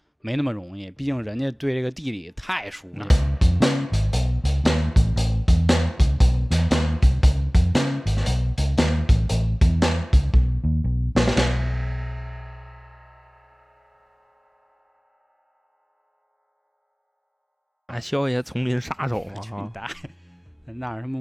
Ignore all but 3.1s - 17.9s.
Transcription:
3.10 fingered electric bass C#2, kick, closed hi-hat
3.41 fingered electric bass F2, kick, closed hi-hat
3.60 fingered electric bass C#3, snare, closed hi-hat
3.92 fingered electric bass G#1, closed hi-hat
4.13 fingered electric bass B1, closed hi-hat
4.44 fingered electric bass C#2, closed hi-hat
4.64 fingered electric bass D#2, snare, closed hi-hat
4.96 fingered electric bass A1, kick, closed hi-hat
5.16 fingered electric bass A1, closed hi-hat
5.48 fingered electric bass E2, kick, closed hi-hat
5.69 snare, closed hi-hat
5.99 fingered electric bass C#2, kick, closed hi-hat
6.20 fingered electric bass B1, kick, closed hi-hat
6.51 fingered electric bass E2, snare, closed hi-hat
6.71 fingered electric bass D#2, snare, closed hi-hat
7.02 fingered electric bass C2, kick, closed hi-hat
7.23 fingered electric bass C#2, kick, closed hi-hat
7.55 fingered electric bass F2, kick, closed hi-hat
7.75 fingered electric bass C#3, snare, closed hi-hat
8.06 fingered electric bass G#1, closed hi-hat
8.17 snare
8.26 fingered electric bass B1, closed hi-hat
8.58 fingered electric bass C#2, closed hi-hat
8.78 fingered electric bass D#2, snare, closed hi-hat
9.09 fingered electric bass A1, kick, closed hi-hat
9.29 fingered electric bass A1, closed hi-hat
9.61 fingered electric bass E2, kick, closed hi-hat
9.82 snare, closed hi-hat
10.13 fingered electric bass C#2, kick, closed hi-hat
10.34 fingered electric bass B1, kick
10.64 fingered electric bass D#2
10.84 fingered electric bass B1
11.15 fingered electric bass A#1, snare
11.28 snare
11.36 fingered electric bass B1, snare, ride bell

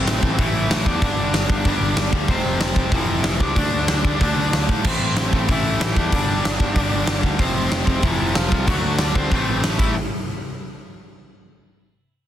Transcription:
Already playing: distorted electric guitar A2 E3 A3, lead electric guitar C4 C5
0.05 picked electric bass A1, snare, open hi-hat
0.22 picked electric bass A1, kick
0.38 picked electric bass A1, distorted electric guitar A2 E3 A3, lead electric guitar E3, kick, open hi-hat
0.43 lead electric guitar E4
0.55 picked electric bass A1
0.70 picked electric bass A1, lead electric guitar E3 E4, snare, open hi-hat
0.86 picked electric bass E2, lead electric guitar D4 D5, kick
1.02 picked electric bass G1, distorted electric guitar G2 D3 G3, kick, open hi-hat
1.17 picked electric bass G1
1.33 picked electric bass G1, snare, open hi-hat
1.49 picked electric bass G1, kick
1.65 picked electric bass G1, distorted electric guitar G2 D3 G3, kick, open hi-hat
1.81 picked electric bass G1
1.96 picked electric bass G1, snare, open hi-hat
2.12 picked electric bass D2, kick
2.28 picked electric bass F1, distorted electric guitar F2 C3 F3, lead electric guitar C4 C5, kick, open hi-hat
2.44 picked electric bass F1
2.60 picked electric bass F1, snare, open hi-hat
2.75 picked electric bass F1, kick
2.92 picked electric bass F1, distorted electric guitar F2 C3, lead electric guitar E3 E4, kick, open hi-hat
2.96 distorted electric guitar F3
3.08 picked electric bass F1
3.24 picked electric bass F1, lead electric guitar E3 E4, snare
3.40 picked electric bass C#2, lead electric guitar D4 D5, kick
3.56 picked electric bass D2, distorted electric guitar D3 A3 D4, kick, open hi-hat
3.73 picked electric bass D2
3.88 picked electric bass D2, snare, open hi-hat
4.04 picked electric bass D2, kick
4.21 picked electric bass D2, distorted electric guitar D3 A3 D4, kick, open hi-hat
4.36 picked electric bass D2
4.53 picked electric bass D2, snare, open hi-hat
4.69 picked electric bass A2, kick
4.84 picked electric bass A1, distorted electric guitar A2 E3 A3, lead electric guitar C4 C5, kick, crash
5.01 picked electric bass A1
5.16 picked electric bass A1, snare, open hi-hat
5.33 picked electric bass A1, kick
5.48 picked electric bass A1, distorted electric guitar A2 E3, lead electric guitar E3 E4, kick, open hi-hat
5.53 distorted electric guitar A3
5.65 picked electric bass A1
5.80 picked electric bass A1, lead electric guitar E3 E4, snare, open hi-hat
5.96 picked electric bass E2, lead electric guitar D4 D5, kick
6.12 picked electric bass G1, distorted electric guitar G2 D3 G3, kick, open hi-hat
6.29 picked electric bass G1
6.45 picked electric bass G1, snare, open hi-hat
6.60 picked electric bass G1, kick
6.75 picked electric bass G1, distorted electric guitar G2 D3, kick, open hi-hat
6.80 distorted electric guitar G3
6.92 picked electric bass G1
7.07 picked electric bass G1, snare, open hi-hat
7.23 picked electric bass D2, kick
7.39 picked electric bass F1, distorted electric guitar F2 C3 F3, lead electric guitar C4 C5, kick, open hi-hat
7.56 picked electric bass F1
7.71 picked electric bass F1, snare
7.87 picked electric bass F1, kick
8.02 picked electric bass F1, distorted electric guitar F2 C3, lead electric guitar E3 E4, kick, open hi-hat
8.06 distorted electric guitar F3
8.20 picked electric bass F1
8.35 picked electric bass F1, lead electric guitar F3 F4, snare, open hi-hat
8.51 picked electric bass C2, kick
8.67 picked electric bass D2, distorted electric guitar D3 A3, lead electric guitar F#3 F#4, kick, open hi-hat
8.72 distorted electric guitar D4
8.84 picked electric bass D2
8.98 picked electric bass D2, lead electric guitar D4 D5, snare, open hi-hat
9.14 picked electric bass D2, lead electric guitar C4 C5, kick
9.31 picked electric bass A1, distorted electric guitar A2 E3, kick, open hi-hat
9.35 distorted electric guitar A3
9.49 picked electric bass A1
9.63 picked electric bass A1, snare, open hi-hat
9.78 picked electric bass A1, distorted electric guitar A2 E3, lead electric guitar E4, kick, crash
9.82 distorted electric guitar A3

